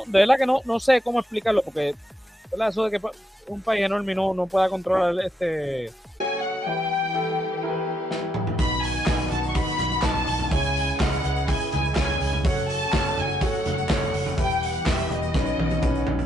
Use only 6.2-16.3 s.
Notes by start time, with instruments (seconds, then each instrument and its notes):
Already playing: string section C#3 F#3 A3 F#4, upright piano B4 D#5 E5, violin section G#5
6.20 upright piano F#4 A4 C#5
6.40 violin section F#5
6.65 string section E3 G3 B3 G4, upright piano E3 E4 G4 B4, violin section G5
7.14 upright piano E4 G4 A4
7.63 upright piano E4 G4 A#4
7.69 upright piano B4
8.11 upright piano E4 G4 B4, snare
8.34 mid tom
8.47 floor tom
8.59 fingered electric bass B1, upright piano B2 D#4 F#4 B4, string section D#3 F#3 B3 F#4, violin section B5, kick, open hi-hat, shaker
8.72 shaker
8.83 violin section G#5, hi-hat pedal, open hi-hat, shaker
8.96 shaker
9.06 fingered electric bass B1, upright piano D#4 F#4 B4, kick, snare, clap, hi-hat pedal, open hi-hat, shaker
9.19 shaker
9.31 fingered electric bass B1, violin section A5, floor tom, hi-hat pedal, open hi-hat
9.43 shaker
9.49 violin section C#6
9.55 upright piano D#4 F#4 B4, violin section B5, kick, hi-hat pedal, open hi-hat, shaker
9.68 shaker
9.78 fingered electric bass B1, floor tom, hi-hat pedal, open hi-hat
9.91 shaker
10.02 fingered electric bass B1, upright piano D#4 F#4 B4, violin section A5, kick, snare, clap, hi-hat pedal, open hi-hat, shaker
10.15 floor tom, shaker
10.27 fingered electric bass B1, hi-hat pedal, open hi-hat
10.39 floor tom, shaker
10.51 fingered electric bass C#2, string section C#3 E3 G#3 E4, upright piano C#3 E4 G#4 C#5, violin section G#5, kick, hi-hat pedal, open hi-hat, shaker
10.63 shaker
10.76 hi-hat pedal, open hi-hat, shaker
10.88 shaker
11.00 fingered electric bass C#2, upright piano E4 G#4 D#5, violin section F#5, kick, snare, clap, hi-hat pedal, open hi-hat, shaker
11.11 shaker
11.24 fingered electric bass C#2, hi-hat pedal, open hi-hat
11.36 shaker
11.48 upright piano E4 G#4 E5, violin section G#5, kick, hi-hat pedal, open hi-hat, shaker
11.60 shaker
11.72 fingered electric bass C#2, violin section G#5, floor tom, hi-hat pedal, open hi-hat
11.85 shaker
11.95 fingered electric bass C#2, upright piano E4 G#4 C#5, violin section G#5, kick, snare, clap, hi-hat pedal, open hi-hat, shaker
12.09 floor tom, shaker
12.20 fingered electric bass C#2, hi-hat pedal, open hi-hat
12.33 floor tom, shaker
12.45 fingered electric bass F#1, string section F#3 A3 F#4, upright piano F#4 A4 C#5, violin section F#5, kick, hi-hat pedal, open hi-hat, shaker
12.58 shaker
12.69 violin section A5, hi-hat pedal, open hi-hat, shaker
12.81 shaker
12.92 fingered electric bass F#1, upright piano F#4 A4 C#5, kick, snare, clap, hi-hat pedal, open hi-hat, shaker
13.06 shaker
13.17 fingered electric bass F#1, violin section G#5, floor tom, hi-hat pedal, open hi-hat
13.29 shaker
13.41 upright piano F#4 A4 C#5, violin section F#5, kick, hi-hat pedal, open hi-hat, shaker
13.53 shaker
13.65 fingered electric bass F#1, floor tom, hi-hat pedal, open hi-hat
13.78 shaker
13.89 fingered electric bass F#1, upright piano F#4 A4 C#5, kick, snare, clap, hi-hat pedal, open hi-hat, shaker
14.02 floor tom, shaker
14.13 fingered electric bass F#1, hi-hat pedal, open hi-hat
14.26 floor tom, shaker
14.37 fingered electric bass E1, upright piano E3 E4 G4 B4, string section E3 G3 B3 G4, violin section G5, kick, hi-hat pedal, open hi-hat, shaker
14.50 shaker
14.62 violin section F#5, hi-hat pedal, open hi-hat, shaker
14.75 shaker
14.85 fingered electric bass E1, upright piano E4 F#4 B4, kick, snare, clap, hi-hat pedal, open hi-hat, shaker
14.89 upright piano G4, violin section E5
14.98 shaker
15.10 fingered electric bass E1, violin section D#5, floor tom, hi-hat pedal, open hi-hat
15.22 shaker
15.34 fingered electric bass B1, upright piano B2 C#4 D4 B4, string section D#3 C#4 F#4, kick, snare, shaker
15.40 upright piano D#4
15.46 shaker
15.58 fingered electric bass B1, high tom
15.70 high tom, shaker
15.82 fingered electric bass B1, upright piano C#4 D#4 B4, kick, mid tom, shaker
15.95 shaker
16.07 fingered electric bass B1, floor tom
16.19 floor tom, shaker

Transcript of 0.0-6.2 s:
de verdad que no, no sé cómo explicarlo, porque ¿verdad? eso de que un país enorme no, no pueda controlar este